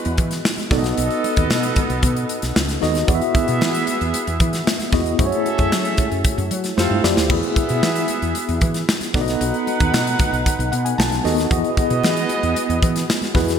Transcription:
Already playing: G#3 B3 E4 F#4 G#4 B4 D#5
0.05 E2, closed hi-hat
0.18 E3, kick, closed hi-hat
0.31 snare, closed hi-hat
0.45 snare, high conga
0.57 snare, closed hi-hat, high conga
0.70 B1 B3 D#4 F#4 A4 D5 D#5, kick, snare, open hi-hat
0.78 D#5
0.84 snare, closed hi-hat
0.97 B1, closed hi-hat
1.10 closed hi-hat
1.24 closed hi-hat, muted conga
1.36 D#2, kick, closed hi-hat
1.50 B2, snare, high conga
1.63 closed hi-hat
1.76 kick, closed hi-hat, muted conga, low conga
1.90 B1, closed hi-hat
2.03 B2, kick, closed hi-hat, muted conga, low conga
2.16 closed hi-hat
2.29 closed hi-hat
2.42 B1, snare, closed hi-hat
2.56 C#2, snare, high conga
2.68 snare, closed hi-hat, high conga
2.81 D#2 B3 D#4 F#4 A4 D#5, snare, open hi-hat
2.95 snare, closed hi-hat
3.07 E2 B3 E4 F#4 G#4 D5 E5, kick, closed hi-hat
3.15 E5
3.22 closed hi-hat
3.35 kick, closed hi-hat, muted conga
3.48 B2, closed hi-hat
3.61 E3, snare, high conga
3.74 closed hi-hat
3.87 closed hi-hat, muted conga
4.01 E2, closed hi-hat
4.14 closed hi-hat, muted conga
4.27 E2, closed hi-hat
4.40 E3, kick, closed hi-hat
4.53 snare, closed hi-hat
4.67 snare, high conga
4.79 snare, closed hi-hat, high conga
4.92 E2 B3 E4 F#4 G#4 D#5, kick, snare, open hi-hat
5.06 closed hi-hat
5.18 F#2 A3 C#4 E4 F#4 G#4 A4 C5 E5, kick, closed hi-hat
5.26 C#5
5.32 closed hi-hat
5.46 closed hi-hat, muted conga
5.58 F#2, kick, closed hi-hat
5.72 F#3, snare, high conga
5.85 closed hi-hat
5.97 kick, closed hi-hat, muted conga, low conga
6.11 F#2, closed hi-hat
6.24 kick, closed hi-hat, muted conga
6.38 F#2, closed hi-hat
6.51 F#3, closed hi-hat
6.64 snare, closed hi-hat
6.76 F2 A3 C4 E4 F4 G4 A4 C5 F5, snare, high conga
6.90 G2, high conga
7.03 F2 A3 E4 F4 G4 D5, snare
7.17 D2, snare
7.29 E2 B3 E4 F#4 G#4 E5, kick, crash
7.43 closed hi-hat
7.56 kick, closed hi-hat, muted conga
7.69 B2, closed hi-hat
7.83 E3, snare, high conga
7.96 closed hi-hat
8.08 closed hi-hat, muted conga
8.22 E2, closed hi-hat
8.35 closed hi-hat, muted conga
8.48 E2, closed hi-hat
8.61 E3, kick, closed hi-hat, muted conga
8.74 snare, closed hi-hat
8.89 snare, high conga
9.01 snare, closed hi-hat, high conga
9.14 B1 B3 D#4 F#4 A4 B4 D5 F#5, kick, snare, open hi-hat
9.21 D#5
9.28 snare, closed hi-hat
9.41 B1, closed hi-hat
9.54 closed hi-hat
9.67 closed hi-hat, muted conga
9.80 D#2, kick, closed hi-hat
9.93 B2, snare, high conga
10.07 closed hi-hat
10.19 kick, closed hi-hat, muted conga, low conga
10.32 B1, closed hi-hat
10.46 kick, closed hi-hat, muted conga, low conga
10.59 B1, closed hi-hat
10.72 B2 F#5, closed hi-hat
10.85 G#5, closed hi-hat
10.98 B1 A5, snare, high conga
11.11 snare, closed hi-hat, high conga
11.24 D#2 B3 D#4 F#4 A4 D#5, snare, open hi-hat
11.38 snare, closed hi-hat
11.51 E2 B3 E4 F#4 G#4 D#5, kick, closed hi-hat
11.64 closed hi-hat
11.77 kick, closed hi-hat, muted conga
11.90 B2, closed hi-hat
12.03 E3, snare, high conga
12.17 closed hi-hat
12.29 closed hi-hat, muted conga
12.43 E2, closed hi-hat
12.56 closed hi-hat, muted conga
12.69 E2, closed hi-hat
12.82 E3, kick, closed hi-hat
12.96 snare, closed hi-hat
13.09 snare, high conga
13.22 snare, closed hi-hat, high conga
13.34 E2 B3 E4 F#4 G#4 B4, kick, snare, open hi-hat
13.48 snare, closed hi-hat

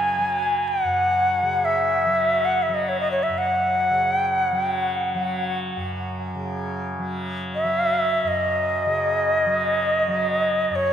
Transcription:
Already playing: F#2 C#3 F#3 G#5
0.19 F#3
0.68 F#5
0.84 F#2
1.42 C#3
1.65 E5
2.06 F#3
2.45 F#5
2.63 E5
2.69 F#3
2.74 D#5
2.89 C#5
3.01 D#5
3.11 C#5
3.23 E5
3.29 F#2
3.38 F#5
3.90 C#3
4.16 G5
4.37 F#5
4.52 F#3
4.60 G5
4.81 F#5
5.15 F#3
5.76 F#2
6.35 C#3
6.99 F#3
7.55 E5
7.64 F#3
8.24 F#2 D#5
8.86 C#3
9.46 F#3
10.08 F#3
10.70 F#2
10.76 C#5

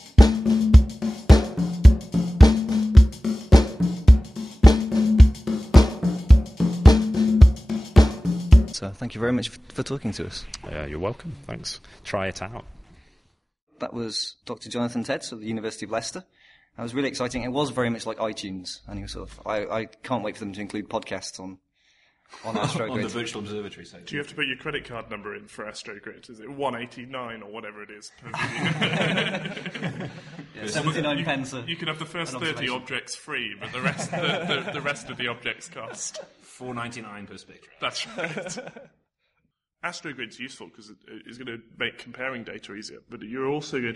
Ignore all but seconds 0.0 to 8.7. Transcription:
0.06 closed hi-hat
0.18 kick, snare, closed hi-hat, high conga
0.35 closed hi-hat
0.46 snare, open hi-hat, high conga
0.61 closed hi-hat, high conga
0.73 kick, closed hi-hat, muted conga
0.89 closed hi-hat
1.02 open hi-hat, muted conga
1.18 closed hi-hat
1.30 kick, snare, closed hi-hat, high conga
1.44 closed hi-hat
1.57 open hi-hat, low conga
1.73 closed hi-hat
1.84 kick, closed hi-hat, muted conga
2.01 closed hi-hat
2.12 open hi-hat, muted conga, low conga
2.28 closed hi-hat
2.41 kick, snare, closed hi-hat, high conga
2.56 closed hi-hat
2.68 snare, open hi-hat, high conga
2.83 closed hi-hat
2.95 kick, closed hi-hat, muted conga
3.12 closed hi-hat
3.24 open hi-hat, muted conga
3.41 closed hi-hat
3.52 kick, snare, closed hi-hat, high conga
3.67 closed hi-hat
3.80 open hi-hat, low conga
3.96 closed hi-hat
4.07 kick, closed hi-hat, muted conga
4.24 closed hi-hat
4.35 open hi-hat, muted conga
4.51 closed hi-hat
4.63 kick, snare, closed hi-hat, high conga
4.80 closed hi-hat
4.92 snare, open hi-hat, high conga
5.05 closed hi-hat, high conga
5.18 kick, closed hi-hat, muted conga
5.34 closed hi-hat
5.47 open hi-hat, muted conga
5.62 closed hi-hat
5.74 kick, snare, closed hi-hat, high conga
5.89 closed hi-hat
6.03 open hi-hat, low conga
6.18 closed hi-hat
6.29 kick, closed hi-hat, muted conga
6.46 closed hi-hat
6.57 open hi-hat, muted conga, low conga
6.73 closed hi-hat
6.85 kick, snare, closed hi-hat, high conga
7.01 closed hi-hat
7.14 snare, open hi-hat, high conga
7.28 closed hi-hat, high conga
7.41 kick, closed hi-hat, muted conga
7.56 closed hi-hat
7.69 open hi-hat, muted conga
7.85 closed hi-hat
7.96 kick, snare, closed hi-hat, high conga
8.10 closed hi-hat
8.25 open hi-hat, low conga
8.40 closed hi-hat
8.51 kick, closed hi-hat, muted conga
8.68 closed hi-hat

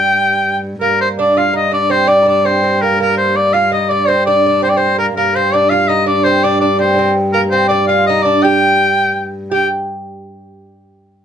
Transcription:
Already playing: G2 G4 G5
0.81 G2 A#3 A#4
1.01 C5
1.19 D4 D5
1.37 F4 F5
1.53 D#4 D#5
1.72 D4 D5
1.90 C4 C5
2.07 D4 D5
2.22 D#4
2.26 D4 D5
2.45 C4 C5
2.64 C4
2.82 A#3 A#4
3.00 A#3 A#4
3.17 C5
3.36 D5
3.53 F4 F5
3.72 D#4 D#5
3.89 D4 D5
4.08 C4 C5
4.26 D4 D5
4.46 D4
4.62 C4 C5
4.69 D5
4.77 C4 C5
4.98 A#3 A#4
5.17 G2 A#3 A#4
5.35 C4 C5
5.53 D4 D5
5.70 F4 F5
5.88 D#4 D#5
6.06 D4 D5
6.24 C4 C5
6.44 D4 D5
6.60 D4 D5
6.79 C4 C5
6.94 D4
6.98 C4
7.33 A#3 A#4
7.51 C4 C5
7.68 D4 D5
7.87 F4 F5
8.07 D#4 D#5
8.23 D4 D5
8.43 G4 G5
9.51 G4 G5

